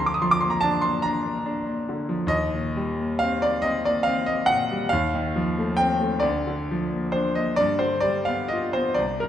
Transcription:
grand piano
Already playing: D2 A#5
0.00 D3 C6
0.06 D6
0.14 D#6
0.22 F3 C6
0.31 D6
0.41 A#3 C6
0.50 A#5
0.61 D4 A5
0.82 A#3 C6
1.02 D4 A#5
1.26 A#3
1.46 D4
1.67 A#3
1.89 D3
2.09 F3
2.27 D#2 D#5
2.54 A#2
2.77 G3
2.99 A#3
3.19 C4 F5
3.42 A#3 D5
3.62 C4 D#5
3.85 A#3 D5
4.03 C4 F5
4.26 A#3 D#5
4.46 A#2 F#5
4.71 G3
4.89 D#2 F5
5.14 D#3
5.36 F3
5.58 A3
5.77 C4 G5
6.01 A3
6.20 D2 D5
6.47 D3
6.71 F3
6.92 A#3
7.12 C5
7.16 D4
7.35 A#3 D#5
7.56 G2 D5
7.79 D3 C5
8.00 G3 D5
8.25 B3 F5
8.48 F4 D#5
8.73 B3 C5
8.94 C2 D5
9.20 G2 A#4

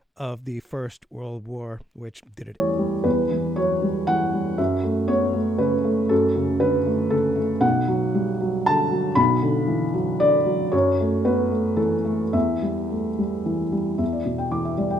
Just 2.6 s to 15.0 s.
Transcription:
felt piano
Already playing: E2 E3 G3 A3 C#5 D5 E5
2.78 G3
3.04 E2 B4
3.31 E3
3.56 F#3 C#5
3.82 G3
4.07 E3 F#5
4.33 G3
4.58 F#2 E5
4.83 A3
5.08 B3 C#5
5.33 A3
5.58 C#3 B4
5.84 A3
6.09 F#2 A4
6.36 C#3
6.60 D3 B4
6.86 A3
7.10 C#3 A4
7.36 A3
7.61 B1 F#5
7.88 F#3
8.14 G3
8.40 F#3
8.66 D3 A5
8.91 F#3
9.15 B1 B5
9.43 D3
9.67 E3
9.94 F#3
10.20 D3 D5
10.45 F#3
10.72 F#2 C#5
10.99 A3
11.25 B3 B4
11.52 A3
11.76 E3 A4
12.05 A3
12.33 E2 E5
12.62 G3
12.90 A3
13.19 G3
13.46 E3
13.72 G3
13.98 E2 E5
14.12 D5
14.26 B2
14.38 G5
14.51 E3 D6
14.65 E5
14.78 G3 D5
14.90 G5

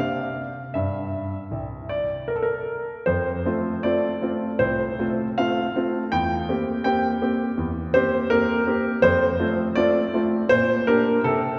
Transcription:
grand piano
Already playing: C3 C4 G4 F5
0.74 G2 E5
1.51 C2
1.89 D5
2.28 A#4
2.36 A4
2.42 A#4
3.06 F2 C5
3.45 A3 C4 F4
3.83 A3 C4 F4 D5
4.22 A3 C4 F4
4.59 C2 C5
4.99 A3 C4 F4
5.38 A3 C4 F4 F5
5.76 A3 C4 F4
6.12 E2 G5
6.49 A#3 C4 G4
6.84 A#3 C4 G4 G5
7.22 A#3 C4 G4
7.57 E2
7.94 A#3 C4 G4 C5
8.30 A#3 C4 G4 A#4
8.67 A#3 C4 G4
9.02 F2 C5
9.39 A3 C4 F4
9.76 A3 C4 F4 D5
10.14 A3 C4 F4
10.49 A#2 C5
10.87 A#3 D4 G4 A#4
11.24 C3 A4

